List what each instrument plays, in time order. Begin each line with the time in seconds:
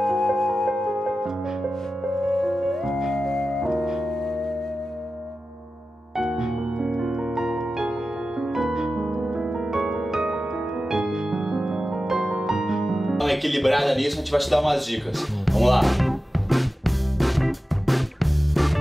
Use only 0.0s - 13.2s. Already playing: grand piano G#2 A#4 C5, flute G#5
0.09 grand piano F#4
0.29 grand piano C5
0.49 grand piano A#4
0.67 grand piano C5
0.86 grand piano G#4
1.06 grand piano C5
1.25 grand piano F#2
1.44 grand piano C#5
1.64 grand piano C5
1.83 grand piano C#5
2.01 grand piano C5, flute C#5
2.23 grand piano C#5
2.43 grand piano F4
2.62 grand piano C#5
2.82 grand piano C#2, flute F5
3.04 grand piano D#5
3.26 grand piano C#5
3.46 grand piano D#5
3.62 grand piano D#2 F4 F#4 A#4 D#5
3.66 flute D#5
6.15 grand piano D#2 F#4 F#5
6.38 grand piano A#2
6.58 grand piano A#3
6.79 grand piano C#4
6.99 grand piano F4
7.18 grand piano A#4
7.37 grand piano F4 A#4 A#5
7.58 grand piano A#4
7.77 grand piano F4 G#4 G#5
7.96 grand piano A#4
8.16 grand piano F4
8.36 grand piano C#4
8.55 grand piano D#2 B4 B5
8.77 grand piano D#3
8.96 grand piano G#3
9.16 grand piano B3
9.35 grand piano E4
9.54 grand piano A#4
9.73 grand piano G#4 C#5 C#6
9.94 grand piano A#4
10.14 grand piano G#4 D#5 D#6
10.33 grand piano A#4
10.53 grand piano E4
10.73 grand piano B3
10.91 grand piano G#2 G#4 G#5
11.12 grand piano D#3
11.32 grand piano F#3
11.52 grand piano C4
11.71 grand piano D#4
11.92 grand piano A#4
12.10 grand piano F#4 C5 C6
12.31 grand piano A#4
12.49 grand piano G#2 A#4 A#5
12.69 grand piano G#3
12.89 grand piano F#3
13.08 grand piano C#4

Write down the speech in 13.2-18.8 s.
uma equilibrada nisso, a gente vai te dar umas dicas. Vamos lá!